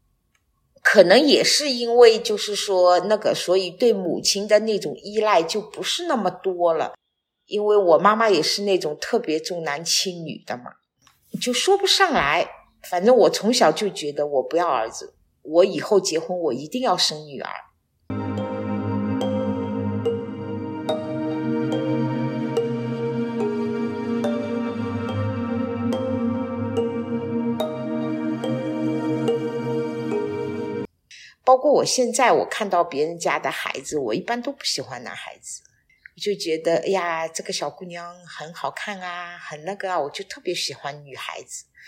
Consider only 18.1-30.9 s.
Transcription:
18.10 19.18 G#2 medium
18.10 19.18 G#3 medium
18.10 19.18 C4 medium
18.10 19.18 A#4 medium
18.10 18.33 D5 loud
18.38 19.17 C5 medium
19.21 22.54 C3 medium
19.21 29.24 A#3 medium
19.21 22.54 D#4 medium
19.21 22.53 A#4 medium
19.21 20.01 C5 loud
20.05 20.45 A#4 medium
20.89 21.69 D#5 loud
21.72 22.12 C5 medium
22.57 25.89 G#2 medium
22.57 25.89 C4 medium
22.57 30.85 A#4 medium
22.57 23.37 A#4 loud
23.40 23.80 G#4 medium
24.24 25.04 D5 loud
25.09 25.89 C5 medium
25.92 29.25 C3 medium
25.92 29.25 D#4 medium
25.92 26.73 C5 loud
26.77 27.16 A#4 medium
27.60 28.40 D#5 loud
28.44 28.83 C5 medium
29.28 30.85 G#2 medium
29.28 30.85 G#3 medium
29.28 30.85 C4 medium
29.28 30.08 A#4 loud
30.11 30.51 G#4 medium

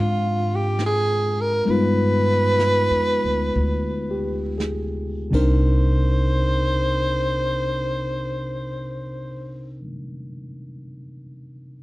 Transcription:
0.00 1.62 G#2 medium
0.00 1.64 G#3 soft
0.00 1.67 C4 soft
0.00 1.67 D4 soft
0.00 0.57 F4 medium
0.00 1.67 F4 medium
0.56 0.82 G4 medium
0.79 snare soft
0.79 hi-hat pedal soft
0.86 1.42 G#4 medium
1.41 1.66 A#4 medium
1.65 2.87 G2 medium
1.65 5.32 G#3 soft
1.65 5.33 B3 soft
1.65 5.32 D#4 soft
1.65 1.72 A#4 medium
1.65 brush sweep soft
1.70 5.35 F4 medium
1.70 4.62 B4 medium
2.59 snare soft
2.59 hi-hat pedal medium
2.90 3.21 F2 soft
3.24 3.54 D2 medium
3.55 5.29 D2 medium
3.55 brush sweep soft
4.11 4.86 G4 soft
4.58 5.28 G#4 soft
4.58 snare soft
4.58 hi-hat pedal medium
5.31 9.78 C2 medium
5.31 9.79 C3 medium
5.31 9.81 C4 medium
5.31 9.82 D4 soft
5.31 9.82 D#4 soft
5.31 kick soft
5.31 crash medium
5.35 9.83 A#4 medium
5.35 9.80 C5 medium

